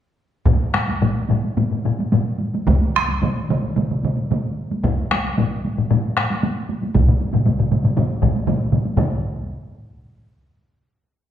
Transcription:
0.46 taiko, taiko low-mid, taiko high
0.74 taiko rim, taiko high
0.88 taiko high
1.02 taiko low-mid, taiko high
1.29 taiko low-mid, taiko high
1.44 taiko high
1.57 taiko low-mid, taiko high
1.71 taiko low-mid
1.85 taiko low-mid, taiko high
1.99 taiko high
2.13 taiko low-mid, taiko high
2.41 taiko high
2.54 taiko high
2.67 taiko, taiko mid, taiko high
2.96 taiko rim
3.08 taiko high
3.22 taiko mid, taiko high
3.49 taiko mid, taiko high
3.62 taiko high
3.76 taiko mid, taiko high
3.91 taiko mid
4.03 taiko mid, taiko high
4.17 taiko high
4.31 taiko mid, taiko high
4.71 taiko high
4.84 taiko, taiko low-mid, taiko high
5.11 taiko rim, taiko high
5.24 taiko high
5.38 taiko low-mid, taiko high
5.65 taiko high
5.78 taiko low-mid, taiko high
5.91 taiko low-mid, taiko high
6.17 taiko rim, taiko high
6.30 taiko high
6.43 taiko high
6.69 taiko high
6.82 taiko high
6.94 taiko, taiko low-mid, taiko mid, taiko high
7.08 taiko low-mid, taiko mid
7.20 taiko high
7.33 taiko low-mid, taiko mid, taiko high
7.46 taiko low-mid, taiko mid, taiko high
7.59 taiko low-mid, taiko mid
7.71 taiko low-mid, taiko mid, taiko high
7.84 taiko low-mid, taiko mid, taiko high
7.97 taiko low-mid, taiko mid, taiko high
8.22 taiko, taiko low-mid, taiko mid, taiko high
8.35 taiko high
8.47 taiko low-mid, taiko mid, taiko high
8.72 taiko low-mid, taiko mid, taiko high
8.85 taiko high
8.97 taiko, taiko low-mid, taiko mid, taiko high

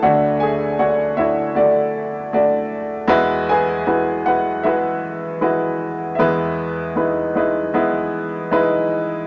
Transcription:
0.03 D2 D3 A3 D4 F#4 A4 C#5 F#5
0.40 G#4 G#5
0.79 A3 D4 F#4 C#5 F#5
1.17 A3 D4 E4 F#4 C#5 E5
1.55 A3 D4 F#4 D5
1.59 F#4 A4
2.33 A3 D4 F#4 D5
3.08 E2 E3 G#3 E4 F#4 B4
3.49 G#4 B4 G#5
3.87 G#3 E4 F#4 B4
4.26 G#3 E4 F#4 B4 F#5
4.63 G#3 E4 F#4 G#4 B4 E5
5.41 G#3 E4 F#4 B4
6.15 G#3 B3 E5
6.19 E2 E3 E4 G#4 B4
6.96 G#3 D#4 E4 B4
7.35 G#3 D#4 E4 B4
7.74 G#3 B3 E4 B4
8.51 G#3 D#4 E4 B4

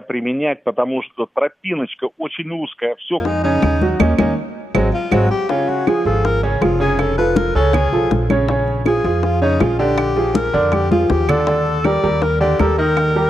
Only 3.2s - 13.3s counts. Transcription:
Already playing: F2
3.25 G#3 D#4 G#4, high bongo, high conga
3.44 C#3 C#4 D#4, high conga
3.63 D#2, high bongo, low bongo, high conga, claves
3.82 F#3 F#4, high conga
4.00 D#2 A#3 C#4 D#4, low bongo, high conga, claves
4.19 D#2 A#3 C#4 D#4, low bongo, high conga, claves
4.75 G#1 F#3 G#3 C4, low bongo, high conga, claves
4.94 F4
5.12 G#1 F#3 G#3 C4 F#4, low bongo, high conga, claves
5.31 G4
5.49 C#3 C#4 F4 C#5, high bongo, high conga
5.68 F#4, high conga
5.87 F3 F4 G#4, high bongo, high conga, claves
6.05 G#1 F3 F4 G#4 A4, high conga
6.25 A#4, high bongo, high conga
6.43 C#3 C#4 C#5, high conga
6.61 F1 F3 F4 G#4, high bongo, low bongo, high conga, claves
6.80 C#3 C#4 G#4 C#5, high conga
6.99 A4, high bongo, high conga, claves
7.18 F3 F4 A4 B4, high bongo, high conga
7.36 A#4, high bongo, high conga
7.55 C#2 C#3 C#4 A4 C#5
7.73 G#4, high bongo, high conga, low conga, claves
7.92 B1 F3 F4 A4, high bongo, high conga
8.11 A#1, high bongo, low bongo, high conga
8.30 C#3 C#4 C#5, high bongo, high conga, claves
8.48 C#3 C#4 C#5, high bongo, high conga
8.68 high conga
8.85 F3 F4 G#4, high bongo, high conga, claves
9.04 F2 F3 F4 G#4, high conga
9.23 F4, high bongo, high conga
9.41 C#3 C#4 D#4 C#5, high conga
9.60 A#1 F3 F4 G#4, high bongo, low bongo, high conga, claves
9.79 D3 D4 G4 D5, high conga
9.97 high bongo, high conga, claves
10.16 F3 F4 G#4, high bongo, high conga
10.35 A#4, high bongo, high conga
10.54 F2 D3 D4 D5
10.72 G4, high bongo, high conga, claves
10.91 F3 F4 G#4, high bongo, high conga
11.10 D#2 G4, high bongo, low bongo
11.29 D3 D4 A4 D5, high bongo, low conga, claves
11.47 D3 D4 D5, high bongo, high conga
11.67 high conga
11.85 G3 G4 A#4 D5, high bongo, high conga, claves
12.04 D#2 G3 G4 A#4, high conga
12.22 A#4, high bongo, high conga
12.41 D3 D4 G4 D5, high conga
12.59 D#2 G3 G4 A4 A#4, high bongo, low bongo, high conga, claves
12.78 D#3 D#4 A#4 D#5, high conga
12.97 high bongo, high conga, claves
13.16 G3 G4 A#4, high bongo, high conga

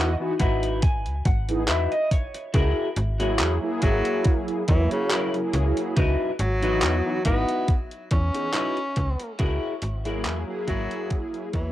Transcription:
Already playing: E2 E3 B3 F#4 D#5
0.20 E3 B3 D#4 F#4
0.39 G#1 D#4 E4 F#4 B4 F#5, kick, closed hi-hat
0.63 closed hi-hat
0.82 G#5, kick, closed hi-hat
1.06 C#2, closed hi-hat
1.25 G#1 F#5, muted clean electric guitar stroke, kick, closed hi-hat
1.48 E3 B3 D#4 G#4, closed hi-hat
1.67 E2 D#4 E4 F#4 B4 E5, clap, closed hi-hat
1.92 D#5, closed hi-hat
2.11 C#5, muted clean electric guitar stroke, kick, closed hi-hat
2.34 muted clean electric guitar stroke, closed hi-hat
2.54 C#2 E4 F#4 G#4 A#4, kick, closed hi-hat
2.96 G#1, closed hi-hat
3.20 F#3 A#3 E4 F#4 G#4 C#5, closed hi-hat
3.39 E2, clap, closed hi-hat
3.61 F#3 A#3 E4 G#4
3.82 G#1 F#3 E4 F#4 G#4 A#4, kick, closed hi-hat
4.05 closed hi-hat
4.25 kick, closed hi-hat
4.48 closed hi-hat
4.67 E2 E3 F#3 A#3 E4 C#5, muted clean electric guitar stroke, kick, closed hi-hat
4.91 C#3, closed hi-hat
5.10 E4 F#4 G#4 A#4, clap, closed hi-hat
5.34 F#3 A#3 E4 G#4, closed hi-hat
5.53 C#2, muted clean electric guitar stroke, closed hi-hat
5.77 muted clean electric guitar stroke, closed hi-hat
5.96 C#2 D#4 E4 F#4 B4, kick, closed hi-hat
6.39 G#1 F#3, closed hi-hat
6.62 E3 B3 D#4 E4 F#4 B4 D#5, closed hi-hat
6.82 E2, clap, closed hi-hat
7.05 E3 B3 D#4 F#4
7.25 G#1 B3 D#4 E4 F#4 B4, kick, closed hi-hat
7.49 closed hi-hat
7.68 kick, closed hi-hat
7.91 closed hi-hat
8.11 E2 C#4, muted clean electric guitar stroke, kick, closed hi-hat
8.33 E3 B3 D#4 G#4, closed hi-hat
8.53 D#4 E4 F#4 B4, clap, closed hi-hat
8.77 closed hi-hat
8.96 C#2, muted clean electric guitar stroke, kick, closed hi-hat
9.20 muted clean electric guitar stroke, closed hi-hat
9.39 C#2 E4 F#4 G#4 A#4, kick, closed hi-hat
9.82 G#1, closed hi-hat
10.05 F#3 A#3 E4 F#4 G#4 A#4, closed hi-hat
10.25 E2, clap, closed hi-hat
10.47 F#3 A#3 E4 G#4
10.67 G#1 F#3 E4 F#4 G#4 A#4, kick, closed hi-hat
10.91 closed hi-hat
11.10 kick, closed hi-hat
11.34 closed hi-hat
11.52 E2 E3 F#3 A#3 E4 C#5, muted clean electric guitar stroke, kick, closed hi-hat

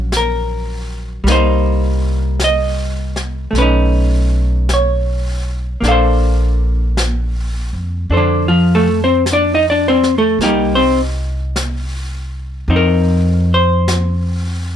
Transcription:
Already playing: A#1 D#3 F#3 C#4 F4
0.12 brush sweep, snare, hi-hat pedal
0.17 A#4
1.24 C2 G3 A#3, brush sweep, snare
1.30 D#4 C5
2.40 brush sweep, snare, hi-hat pedal
2.44 D#5
3.16 snare
3.51 B1 A3
3.55 C#4 B4, brush sweep, snare
3.62 D#4
4.69 brush sweep, snare, hi-hat pedal
4.74 C#5
5.81 A#1 A#3, brush sweep, snare
5.85 D4 A4 F5
5.91 C5
6.97 brush sweep, snare, hi-hat pedal
7.73 F2
8.10 F2 D4 A4 C5, brush sweep
8.17 D3 D4
8.48 F3 F4
8.75 A3 A4
9.04 C4 C5
9.26 brush sweep, snare, hi-hat pedal
9.33 D4 D5
9.54 D#4 D#5
9.70 D4 D5
9.88 C4 C5
10.03 snare
10.18 A3 A4
10.38 C2 A#3, brush sweep, snare
10.43 G3 D#4 G4
10.75 C4 C5
11.56 brush sweep, snare, hi-hat pedal
12.68 F2 F3 C4 D#4, brush sweep
12.76 A#4
13.54 C5
13.88 brush sweep, snare, hi-hat pedal

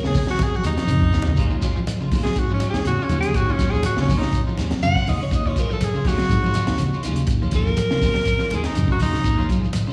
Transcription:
0.03 D#2 C#3 G#4, snare, shekere
0.15 G#4, kick, snare, open hi-hat, high conga, low conga, shekere
0.27 F#3 F#4, snare, shekere
0.39 kick, snare, closed hi-hat, high conga, shekere
0.44 G#4
0.52 F3, shekere
0.56 F#4, high conga
0.64 D#2 D#4, closed hi-hat, low conga, shekere
0.73 low conga
0.77 D#3, snare, closed hi-hat, shekere
0.82 high conga
0.87 F2 C#3, closed hi-hat, shekere
0.99 kick, low conga, shekere
1.13 D#2 D#3, snare, shekere
1.22 low conga, shekere
1.27 C#3, floor tom, low conga
1.36 D#2 F#3 G#3 C#4 F4, kick, closed hi-hat, shekere
1.50 D#3 G#3 C#4 F4, shekere
1.62 F#3 G#3 C#4 F4, kick, snare, closed hi-hat, shekere
1.76 F3, shekere
1.87 closed hi-hat, high conga, shekere
2.00 C#3 G#3 F4, muted clean electric guitar stroke, shekere
2.11 D#2 F#3 G#3 C#4 F4, kick, open hi-hat, high conga, low conga, shekere
2.23 F#3 G#4, muted fingered electric bass stroke, snare, shekere
2.36 G#2 F#4, kick, closed hi-hat, shekere
2.49 F3 G#3 C#4 F4, shekere
2.54 C#4
2.60 F#3 G#3 C#4, muted clean electric guitar stroke, closed hi-hat, high conga, shekere
2.70 D#2 D#3 G#4
2.74 snare, closed hi-hat, shekere
2.85 D#2 C#3 F#4, closed hi-hat, high conga, shekere
2.98 G#3 F4, muted clean electric guitar stroke, muted fingered electric bass stroke, shekere
3.04 C#4
3.09 D#2 D#3 F#3 G#3 C#4 F4, closed hi-hat, high conga, low conga, shekere
3.20 C#3 G#4, closed hi-hat
3.26 shekere
3.34 F#4, kick, closed hi-hat, shekere
3.47 D#3 G#3 C#4 F4, shekere
3.52 C#4
3.58 D#2 F#3 G#3 C#4 F4, kick, snare, closed hi-hat, shekere
3.71 D#2 F3 G#4, shekere
3.83 F#4, closed hi-hat, high conga, low conga, shekere
3.97 D#2 C#3 G#3 C#4 F4, snare, shekere
4.09 F#3 G#3 C#4 F4, kick, open hi-hat, high conga, low conga, shekere
4.18 F#3 D#4, snare
4.23 high conga, shekere
4.33 kick, closed hi-hat, shekere
4.47 F3 G#3 C#4 F4, shekere
4.57 D#2 F#3 G#3 C#4, muted clean electric guitar stroke, snare, closed hi-hat, high conga, shekere
4.71 D#3, snare, closed hi-hat, shekere
4.82 F#2 C#3 F#5, closed hi-hat, high conga, shekere
4.95 G#3 C#4 F4, kick, snare, shekere
5.07 D#2 D#3 F#3 G#3 C#4 F4 D#5, open hi-hat, high conga, low conga, shekere
5.21 C#3 C#5, shekere
5.31 D#2 D#5, kick, closed hi-hat, shekere
5.46 G#3 C#4 F4 C#5, muted clean electric guitar stroke, shekere
5.56 F#3 G#3 C#4 F4, kick, closed hi-hat, shekere
5.60 A#4
5.70 F3 A4, shekere
5.81 G#4, closed hi-hat, high conga, low conga, shekere
5.94 C#3 G#3 C#4 F4, shekere
6.05 D#2 F#3 G#3 C#4 F4 F#4, kick, open hi-hat, high conga, low conga, shekere
6.18 F#3, muted fingered electric bass stroke, snare, shekere
6.29 G#2, kick, closed hi-hat, shekere
6.43 F3 G#3 C#4 F4, high conga, shekere
6.54 F#3 G#3 C#4 F4, closed hi-hat, high conga, low conga, shekere
6.67 D#2 D#3, snare, closed hi-hat, shekere
6.78 D#2 C#3, closed hi-hat, high conga, shekere
6.93 G#3 C#4 F4, muted fingered electric bass stroke, shekere
7.03 D#2 D#3 F#3 G#3 C#4 F4, closed hi-hat, low conga, shekere
7.16 C#3, closed hi-hat, shekere
7.27 kick, closed hi-hat, shekere
7.42 D#3 G#3 C#4 F4, high conga, shekere
7.51 D#2 F#3 G#3 C#4 F4, kick, closed hi-hat, shekere
7.56 A#4
7.67 D#2 F3, shekere
7.77 closed hi-hat, high conga, shekere
7.91 D#2 C#3 G#3 C#4 F4, snare, shekere
8.01 F#3 G#3 C#4 F4, kick, open hi-hat, high conga, low conga, shekere
8.14 F#3, snare, high conga, shekere
8.25 kick, closed hi-hat, shekere
8.39 F3 G#3 C#4 F4, snare, shekere
8.50 D#2 F#3 G#3 C#4 F4, closed hi-hat, high conga, low conga, shekere
8.55 G#4
8.63 D#3 D#4, snare, closed hi-hat, shekere
8.74 F#2 C#3, closed hi-hat, high conga, shekere
8.88 G#3 C#4 F4 F#4, kick, shekere
8.99 D#2 D#3 F#3 G#3 C#4 D#4 F4, open hi-hat, high conga, low conga, shekere
9.13 C#3, snare, shekere
9.17 muted fingered electric bass stroke
9.24 D#2, kick, closed hi-hat, shekere
9.38 D#3 G#3 C#4 F4, high conga, shekere
9.49 F#3 G#3 C#4 F4, kick, closed hi-hat, shekere
9.62 F3, shekere
9.73 closed hi-hat, high conga, low conga, shekere
9.87 C#3 G#3 C#4 F4

